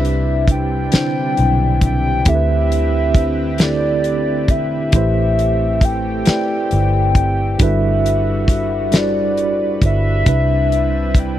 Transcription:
Already playing: C2 C3 G3 C4 D4 E4 G4 B4 E5
0.05 closed hi-hat
0.47 G5, kick, closed hi-hat
0.91 D3 C4 D4 E4 C5, muted fingered electric bass stroke, snare, closed hi-hat
1.37 B1, closed hi-hat
1.81 G5, kick, closed hi-hat
2.25 D2 D3 A3 C4 E4 G4 A4 B4 E5, kick, closed hi-hat
2.35 B4
2.72 closed hi-hat
3.15 kick, closed hi-hat
3.58 D3 A3 C4 E4 G4, snare, closed hi-hat
3.62 A4 D5
4.04 closed hi-hat
4.48 E1 E5, kick, closed hi-hat
4.92 A1 A3 C4 E4 G4 B4 C5, kick, closed hi-hat
5.39 closed hi-hat
5.81 G5, kick, closed hi-hat
6.25 A3 E4 G4 B4 D5, muted fingered electric bass stroke, snare, closed hi-hat
6.71 G1, closed hi-hat
7.15 G5, kick, closed hi-hat
7.58 G1 G3 D4 E4 F#4 A4 B4, kick, closed hi-hat
7.63 E5
8.06 closed hi-hat
8.48 kick, closed hi-hat
8.92 G3 D4 E4 F#4 A4 C5, snare, closed hi-hat
8.97 D5
9.01 D5
9.37 closed hi-hat
9.82 G1 E5, kick, closed hi-hat
10.25 C2 C3 G3 C4 D4 E4 B4, kick, closed hi-hat
10.72 closed hi-hat
11.15 kick, closed hi-hat
11.19 G5

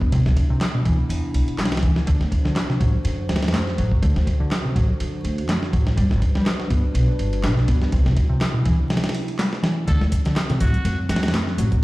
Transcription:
Already playing: G3 B3 D4 F#4
0.02 kick
0.12 C2 C3 B3 E4, kick, ride
0.26 C2, snare
0.37 kick, ride
0.50 C3
0.61 snare, clap, ride
0.74 B2
0.85 C3 E3, kick, ride
1.09 E2, ride
1.34 C2, ride
1.47 muted upright bass stroke, ride
1.58 C2 G3, snare, clap, ride
1.65 snare, ride
1.72 snare, ride
1.77 snare, ride
1.83 E3, kick, ride
1.96 snare
2.07 D2 D3 F#4 C5, kick, ride
2.20 D2, snare
2.32 kick, ride
2.45 D3, snare
2.56 snare, clap, ride
2.69 C3, snare
2.80 A1 F#3, kick, ride
3.04 F#2, ride
3.29 D2, snare, ride
3.36 snare, ride
3.43 snare, ride
3.48 snare, ride
3.53 F#2 A3, snare, clap, ride
3.67 snare
3.78 A1 F#3, ride
3.92 kick
4.02 D2 D3, kick, ride
4.16 D2, snare
4.27 kick, ride
4.40 D3
4.51 snare, clap, ride
4.65 C3
4.75 A1 F#3, kick, ride
5.00 F#2, ride
5.24 D2, ride
5.38 ride
5.49 F#2 A3, snare, clap, ride
5.63 snare
5.73 A1 F#3, kick, ride
5.87 snare
5.97 G1 G3 D4 F#4 B4, kick, ride
6.11 G1, snare
6.22 kick, ride
6.35 G3, snare
6.46 snare, clap, ride
6.60 F#3, snare
6.70 G2 B3, kick, ride
6.94 B1, ride
7.19 G1, ride
7.33 ride
7.43 B1 D4, snare, clap, ride
7.57 snare
7.68 G2 B3, kick, ride
7.82 snare
7.92 C2 C3 B3 E4, kick, ride
8.06 C2, snare
8.17 kick, ride
8.29 C3
8.41 snare, clap, ride
8.54 B2
8.65 C3 E3, kick, ride
8.90 snare, ride
8.97 snare, ride
9.04 snare, ride
9.09 snare, ride
9.15 ride
9.28 ride
9.39 G3, snare, clap, ride
9.53 snare
9.63 E3, snare, ride
9.87 D2 D3 A3 C4 F#4 A4, kick, closed hi-hat, ride
10.01 D2, snare, high conga
10.12 kick, closed hi-hat, ride
10.25 D3, snare, closed hi-hat
10.36 snare, clap, closed hi-hat, ride
10.50 C3, snare, closed hi-hat, high conga, low conga
10.61 A1 F#3 F#4, kick, closed hi-hat, ride
10.74 closed hi-hat
10.85 F#2, closed hi-hat, ride, high conga
11.09 D2 F#4, snare, closed hi-hat, ride
11.16 snare, ride
11.23 F#4, snare, closed hi-hat, ride, high conga
11.28 snare, ride
11.33 F#2 A3, snare, clap, closed hi-hat, ride
11.47 snare
11.58 A1 F#3, closed hi-hat, ride, high conga
11.72 kick, closed hi-hat

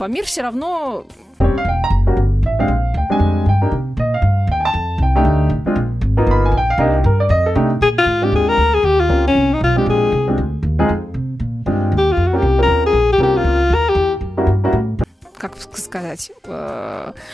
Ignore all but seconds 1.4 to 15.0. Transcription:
1.40 F1 G3 C4 C#4 G4
1.44 C#5
1.55 F5, muted upright bass stroke
1.65 E1 G5
1.84 A#5
1.90 F#1
2.06 G3 A#3 C#4 F#4
2.17 G1
2.43 A1 E5
2.59 G#3 C4 D4 G4 F5
2.68 A#1
2.94 D2 G5
3.09 G3 G#3 C4 D4 G#5, muted upright bass stroke
3.19 F2
3.46 G2 G5
3.62 A#3 D4 D#4 G4
3.72 C3
3.97 A#2 D#5
4.14 F5
4.22 G2
4.47 D#2
4.52 G5
4.60 G#5
4.65 A5
4.73 F2
4.98 C2
5.02 G5
5.16 A3 D4 D#4 G4
5.25 D2
5.50 A1
5.65 G#3 C4 D4 F4, muted upright bass stroke
5.76 A#1
6.01 G#1
6.17 A#3 B3 D#4 F4
6.27 G1
6.31 B5
6.46 G#5
6.52 A#1
6.57 G5
6.70 F5
6.78 C2 A#3 D4 D#4 G4 D#5
6.95 G4
7.04 G2 A#4
7.20 D5
7.29 F2 D#5
7.46 A4
7.55 C3 A3 D4 D#4 G4
7.81 A#2 G#4
7.98 F4
8.06 G#2
8.22 G#3 C4 D4 F4 G4
8.32 D#2 G#4
8.49 A#4
8.57 D2
8.74 G#4
8.83 D#2 G4
9.00 F4
9.09 C#2 A#3 C4 C#4 F4 G4
9.28 C#4
9.35 C2
9.53 D#4
9.61 B1 F4
9.76 G#3 C4 D4 F4 G4
9.86 A#1 G#4
10.12 C2
10.28 G#3 C4 D4 F4 G4
10.38 D2
10.63 D#2
10.79 G#3 C4 D#4 F4 G#4
10.89 F2
11.14 C3
11.40 A#2
11.66 G2 G#3 C4 D4 F4 G4
11.92 D#2
11.98 G4
12.12 F4
12.17 F2
12.27 F#4
12.33 A#3 C4 C#4 F4 G4
12.42 C2
12.58 A#3 C4 C#4 F4 A#4
12.62 A#4
12.67 D#2
12.86 G#4
12.93 A#1
13.12 G4
13.18 C2 A#3 C4 C#4 F4 G4
13.23 G4
13.37 F4
13.44 C#2
13.70 D#2
13.74 A#4
13.89 G4
13.95 E2
14.21 F#2
14.37 G3 A#3 C#4 E4 F#4
14.47 G2
14.64 G3 A#3 C#4 E4 F#4
14.73 A2
14.99 A#2 G#3 C4

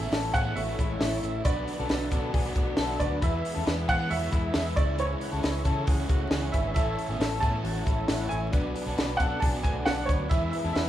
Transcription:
Already playing: E3 A3 C#4 E5
0.02 A3 B3 C#4 E4 G#4
0.11 A1 C#4 E4 A4 B4, snare, hi-hat pedal, open hi-hat
0.33 A2 E3 A3 B3 C#4 E4 G#4 A4 C#5 F#5, kick, hi-hat pedal, open hi-hat
0.56 A1 A3 C#4 E4 F#4 A4 B4 E5, hi-hat pedal, open hi-hat
0.68 A3 C#4 E4
0.78 A1 G#3 C#4 E4 A4 C#5, kick, hi-hat pedal, open hi-hat
1.00 A1 E3 A3 C#4 E4 A4 C#5, snare, hi-hat pedal, open hi-hat
1.23 A1 C#4 E4 A4 E5, hi-hat pedal, open hi-hat
1.44 B1 D3 F#3 B3 D4 F#4 B4 D5, kick, hi-hat pedal, open hi-hat
1.67 D4 F#4 B4 D5, hi-hat pedal, open hi-hat
1.79 B1 B3 C#4 D4 F#4 A4
1.88 B1 D4 F#4 B4 E5, snare, hi-hat pedal, open hi-hat
2.11 B2 F#3 B3 C#4 D4 F#4 A4 B4 D5, kick, hi-hat pedal, open hi-hat
2.33 B1 B3 D4 F#4 G#4 B4 D5, kick, hi-hat pedal, open hi-hat
2.45 B3 D4 F#4
2.55 B1 A3 D4 F#4 B4 D5, kick, hi-hat pedal, open hi-hat
2.77 B1 F#3 B3 D4 F#4 A4 B4 E5, snare, hi-hat pedal, open hi-hat
2.81 F#4
2.99 D2 D4 F#4 B4 D5, kick, hi-hat pedal, open hi-hat
3.21 E2 E3 G#3 B3 E4 G#4 B4 E5, kick, hi-hat pedal, open hi-hat
3.44 E4 G#4 B4 E5, hi-hat pedal, open hi-hat
3.55 E2 E3 G#3 B3 C#4 E4 A4
3.66 E2 E4 G#4 B4 D5, snare, hi-hat pedal, open hi-hat
3.88 E3 G#3 B3 E4 G#4 B4 C#5 F#5, kick, hi-hat pedal, open hi-hat
4.10 E2 B3 E4 F#4 G#4 B4 C#5 E5, hi-hat pedal, open hi-hat
4.21 E3 G#3 B3 E4
4.32 E2 G#3 E4 G#4 B4 E5, kick, hi-hat pedal, open hi-hat
4.54 E2 E3 G#3 B3 E4 G#4 B4 E5, snare, hi-hat pedal, open hi-hat
4.76 C#2 C#3 E3 G#3 C#4 E4 G#4 C#5 D5 E5, kick, hi-hat pedal, open hi-hat
4.98 E4 B4 C#5, hi-hat pedal, open hi-hat
5.21 E4 G#4 C#5 F#5, hi-hat pedal, open hi-hat
5.32 C#2 G#3 C#4 E4 A4
5.42 C#2 E4 G#4 B4 C#5 E5, snare, hi-hat pedal, open hi-hat
5.64 C#3 E3 G#3 C#4 E4 G#4 A4 C#5 E5, kick, hi-hat pedal, open hi-hat
5.85 C#2 C#4 E4 G#4 C#5 F#5, kick, hi-hat pedal, open hi-hat
6.00 G#3 C#4 E4
6.08 C#2 A3 E4 F#4 G#4 C#5 F#5, kick, hi-hat pedal, open hi-hat
6.30 C#2 E3 G#3 C#4 E4 G#4 C#5 F#5, snare, hi-hat pedal, open hi-hat
6.35 E4
6.51 G#1 D4 E4 G#4 B4 C#5 E5, kick, hi-hat pedal, open hi-hat
6.74 A1 E3 A3 C#4 E4 A4 C#5 E5, kick, hi-hat pedal, open hi-hat
6.78 E4
6.96 E4 A4 C#5 E5, hi-hat pedal, open hi-hat
7.09 A1 A3 B3 C#4 E4 G#4
7.19 A1 C#4 E4 A4 C#5 E5, snare, hi-hat pedal, open hi-hat
7.40 A2 E3 A3 B3 C#4 E4 G#4 A4 C#5 E5 A5, kick, hi-hat pedal, open hi-hat
7.44 E4
7.63 A1 A3 E4 F#4 A4 C#5 F#5, hi-hat pedal, open hi-hat
7.76 A3 C#4 E4
7.85 A1 G#3 E4 A4 C#5 E5, kick, hi-hat pedal, open hi-hat
8.07 A1 E3 A3 C#4 E4 A4 C#5 F#5, snare, hi-hat pedal, open hi-hat
8.29 A1 E4 A4 C#5 E5 G#5, hi-hat pedal, open hi-hat
8.51 B1 F#3 B3 D4 F#4 B4 D5, kick, hi-hat pedal, open hi-hat
8.74 D4 F#4 B4 D5, hi-hat pedal, open hi-hat
8.85 B1 B3 C#4 D4 F#4 A4
8.96 B1 D4 F#4 B4 D5, snare, hi-hat pedal, open hi-hat
9.17 B2 F#3 B3 C#4 D4 F#4 A4 B4 D5 F#5, kick, hi-hat pedal, open hi-hat
9.40 B1 B3 D4 F#4 G#4 B4 D5 A5, kick, hi-hat pedal, open hi-hat
9.53 B3 D4 F#4
9.63 B1 A3 D4 F#4 B4 D5 G#5, kick, hi-hat pedal, open hi-hat
9.85 B1 F#3 B3 D4 F#4 A4 B4 D5 F#5, snare, hi-hat pedal, open hi-hat
10.06 D2 D4 F#4 B4 C#5 D5, kick, hi-hat pedal, open hi-hat
10.29 E2 E3 G#3 B3 E4 G#4 B4 E5, kick, hi-hat pedal, open hi-hat
10.51 E4 G#4 B4 E5, hi-hat pedal, open hi-hat
10.64 E2 E3 G#3 B3 C#4 G#4 A4
10.73 E2 E4 G#4 B4 E5 F#5, snare, hi-hat pedal, open hi-hat

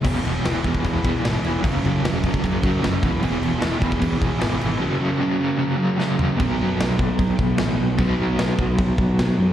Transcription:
0.04 E1 E2 B2 E3, kick, crash
0.24 E1 E2 B2 E3, crash
0.44 E1 E2 B2 E3, snare, crash
0.64 E1 E2 B2 E3, kick, crash
0.75 kick
0.83 E2 B2 E3, kick, crash
1.03 E2 B2 E3, kick, crash
1.24 G#1 E2 B2 E3, snare, crash
1.42 E1 E2 B2 E3, crash
1.62 F#1 F#2 C#3 F#3, kick, crash
1.83 F#1 F#2 C#3 F#3, crash
2.03 E1 F#2 C#3 F#3, snare, crash
2.22 F#2 C#3 F#3, kick, crash
2.34 kick
2.43 F#1 F#2 C#3 F#3, kick, crash
2.63 F#2 C#3 F#3, kick, crash
2.82 F#1 F#2 C#3 F#3, snare, crash
3.02 E1 E2 B2 E3, kick, crash
3.22 E1 E2 B2 E3, crash
3.42 E1 E2 B2 E3, crash
3.60 E1 E2 B2 E3, snare, crash
3.79 E1 E2 B2 E3, kick, crash
3.92 kick
4.00 E2 B2 E3, kick, crash
4.18 E2 B2 E3, kick, crash
4.40 G#1 E2 B2 E3, snare, crash
4.59 G#1 E2 B2 E3, crash
4.80 F#2 C#3 F#3
5.00 F#2 C#3 F#3
5.19 F#2 C#3 F#3
5.39 F#2 C#3 F#3
5.57 F#2 C#3 F#3
5.77 F#2 C#3 F#3
5.97 F#2 C#3 F#3, snare
6.19 F#2 C#3 F#3, floor tom
6.37 B1 B2 F#3, kick, crash
6.41 B3
6.62 F#2
6.80 B1, snare, crash
6.99 B1, kick
7.19 B1, kick, crash
7.39 B1, kick
7.58 A1, snare, crash
7.79 B1
7.98 B1 B2 F#3, kick, crash
8.02 B3
8.39 B1, snare, crash
8.59 B1, kick
8.78 B1, kick, crash
8.98 B1, kick
9.19 B2, snare, crash
9.38 F#2

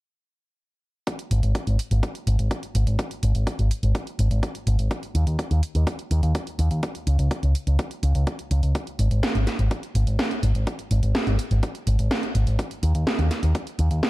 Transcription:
1.07 kick, closed hi-hat
1.19 closed hi-hat
1.31 G#1, closed hi-hat
1.43 G#1, closed hi-hat
1.55 kick, closed hi-hat
1.67 G#1, closed hi-hat
1.79 closed hi-hat
1.91 G#1, closed hi-hat
2.03 kick, closed hi-hat
2.15 closed hi-hat
2.27 G#1, closed hi-hat
2.39 G#1, closed hi-hat
2.51 kick, closed hi-hat
2.63 closed hi-hat
2.75 G#1, closed hi-hat
2.87 G#1, closed hi-hat
2.99 kick, closed hi-hat
3.11 closed hi-hat
3.23 G#1, closed hi-hat
3.35 G#1, closed hi-hat
3.47 kick, closed hi-hat
3.59 G#1, closed hi-hat
3.71 closed hi-hat
3.83 G#1, closed hi-hat
3.95 kick, closed hi-hat
4.07 closed hi-hat
4.19 G#1, closed hi-hat
4.31 G#1, closed hi-hat
4.43 kick, closed hi-hat
4.55 closed hi-hat
4.67 G#1, closed hi-hat
4.79 G#1, closed hi-hat
4.91 kick, closed hi-hat
5.03 closed hi-hat
5.15 D#2, closed hi-hat
5.27 D#2, closed hi-hat
5.39 kick, closed hi-hat
5.51 D#2, closed hi-hat
5.63 closed hi-hat
5.75 D#2, closed hi-hat
5.87 kick, closed hi-hat
5.99 closed hi-hat
6.11 D#2, closed hi-hat
6.23 D#2, closed hi-hat
6.35 kick, closed hi-hat
6.47 closed hi-hat
6.59 D#2, closed hi-hat
6.71 D#2, closed hi-hat
6.83 kick, closed hi-hat
6.95 closed hi-hat
7.07 C#2, closed hi-hat
7.19 C#2, closed hi-hat
7.31 kick, closed hi-hat
7.43 C#2, closed hi-hat
7.55 closed hi-hat
7.67 C#2, closed hi-hat
7.79 kick, closed hi-hat
7.91 closed hi-hat
8.03 C#2, closed hi-hat
8.15 C#2, closed hi-hat
8.27 kick, closed hi-hat
8.39 closed hi-hat
8.51 C#2, closed hi-hat
8.63 C#2, closed hi-hat
8.75 kick, closed hi-hat
8.87 closed hi-hat
8.99 G#1, closed hi-hat
9.11 G#1, closed hi-hat
9.23 kick, snare, closed hi-hat
9.35 G#1, closed hi-hat
9.47 snare, closed hi-hat
9.59 G#1, closed hi-hat
9.71 kick, closed hi-hat
9.83 closed hi-hat
9.95 G#1, closed hi-hat
10.07 G#1, closed hi-hat
10.19 kick, snare, closed hi-hat
10.31 closed hi-hat
10.43 G#1, closed hi-hat
10.55 G#1, closed hi-hat
10.67 kick, closed hi-hat
10.79 closed hi-hat
10.91 G#1, closed hi-hat
11.03 G#1, closed hi-hat
11.15 kick, snare, closed hi-hat
11.27 G#1, closed hi-hat
11.39 closed hi-hat
11.51 G#1, closed hi-hat
11.63 kick, closed hi-hat
11.75 closed hi-hat
11.87 G#1, closed hi-hat
11.99 G#1, closed hi-hat
12.11 kick, snare, closed hi-hat
12.23 closed hi-hat
12.35 G#1, closed hi-hat
12.47 G#1, closed hi-hat
12.59 kick, closed hi-hat
12.71 closed hi-hat
12.83 D#2, closed hi-hat
12.95 D#2, closed hi-hat
13.07 kick, snare, closed hi-hat
13.19 D#2, closed hi-hat
13.31 snare, closed hi-hat
13.43 D#2, closed hi-hat
13.55 kick, closed hi-hat
13.67 closed hi-hat
13.79 D#2, closed hi-hat
13.91 D#2, closed hi-hat
14.03 kick, snare, closed hi-hat

